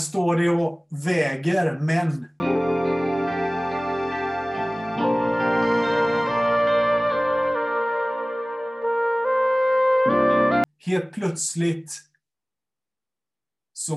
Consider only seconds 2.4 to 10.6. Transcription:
Already playing: A#3 D4 F4 A#4 F5 D6
2.40 F3 C4 G4 A5
2.44 F1 D4 G4
2.48 G#4
2.55 A4
2.85 D4
3.28 F1 G4
3.71 D4
4.12 G4
4.55 A1 A3
4.96 C3 A#3 D5 C6
5.00 A#1 D4 A#4 A5
5.04 C5
5.40 G4
5.62 A4
5.83 A1 C5
6.26 A#1 A4 D5
6.67 C5
7.10 F1 D4 C5
7.56 A#4
8.83 A#4
9.25 C5
10.06 C3 A#3 D5
10.10 C2 C3 D4 F4
10.14 C5
10.31 A#3
10.52 D4 F5

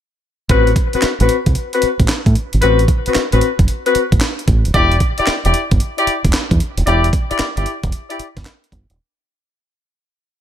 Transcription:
0.49 A1 C4 F#4 B4, kick, closed hi-hat
0.67 closed hi-hat
0.76 kick, closed hi-hat
0.93 C4 F#4 B4, muted fingered electric bass stroke, closed hi-hat
1.02 muted fingered electric bass stroke, snare, clap, closed hi-hat
1.20 A1 C4 F#4 B4, closed hi-hat
1.29 closed hi-hat
1.46 C2, kick, closed hi-hat
1.55 closed hi-hat
1.73 C4 F#4 B4, closed hi-hat
1.82 muted fingered electric bass stroke, closed hi-hat
2.00 A1, kick, closed hi-hat
2.08 snare, clap, closed hi-hat
2.26 A2, kick, closed hi-hat
2.35 closed hi-hat
2.53 G#1, closed hi-hat
2.61 A1 C4 F#4 B4, closed hi-hat
2.79 closed hi-hat
2.88 kick, closed hi-hat
3.06 C4 F#4 B4, muted fingered electric bass stroke, closed hi-hat
3.14 muted fingered electric bass stroke, snare, clap, closed hi-hat
3.32 A1 C4 F#4 B4, closed hi-hat
3.41 closed hi-hat
3.59 F#1, kick, closed hi-hat
3.68 closed hi-hat
3.85 C4 F#4 B4, closed hi-hat
3.95 muted fingered electric bass stroke, closed hi-hat
4.12 A1, kick, closed hi-hat
4.21 snare, clap, closed hi-hat
4.39 closed hi-hat
4.48 A1, kick, closed hi-hat
4.65 D#1, closed hi-hat
4.74 E1 E4 G4 D5, kick, closed hi-hat
4.92 closed hi-hat
5.00 kick, closed hi-hat
5.18 E4 G4 D5, muted fingered electric bass stroke, closed hi-hat
5.27 muted fingered electric bass stroke, snare, clap, closed hi-hat
5.44 E1 E4 G4 D5, closed hi-hat
5.54 closed hi-hat
5.71 G1, kick, closed hi-hat
5.80 closed hi-hat
5.98 E4 G4 D5, closed hi-hat
6.07 muted fingered electric bass stroke, closed hi-hat
6.25 E1, kick, closed hi-hat
6.33 snare, clap, closed hi-hat
6.51 E2, kick, closed hi-hat
6.60 closed hi-hat
6.77 D#1, closed hi-hat
6.86 E1 E4 G4 D5, closed hi-hat
7.04 closed hi-hat
7.13 kick, closed hi-hat
7.30 E4 G4 D5, muted fingered electric bass stroke, closed hi-hat
7.39 muted fingered electric bass stroke, snare, clap, closed hi-hat
7.56 G1 E4 G4 D5, closed hi-hat
7.66 closed hi-hat
7.83 E1, kick, closed hi-hat
7.92 closed hi-hat
8.09 E4 G4 D5, closed hi-hat
8.20 muted fingered electric bass stroke, closed hi-hat
8.37 G1, kick, snare, closed hi-hat
8.45 snare, clap, closed hi-hat
8.64 closed hi-hat
8.72 G1, kick, closed hi-hat
8.90 D#1, closed hi-hat

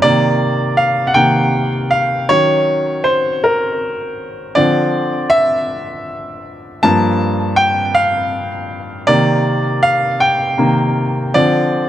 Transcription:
0.02 C3 D#3 A#3 D5
0.77 F5
1.07 F#5
1.14 C3 D#3 A#3 G5
1.91 F5
2.29 D#3 F#3 C#4 C#5
3.04 C5
3.44 A#4
4.55 D3 F3 C4 D5
5.30 E5
6.83 G2 F3 A#3 A5
7.56 G5
7.95 F5
9.07 C3 D#3 A#3 D5
9.83 F5
10.20 G5
10.58 C3 D#3 A#3
11.34 D3 F3 C4 D5

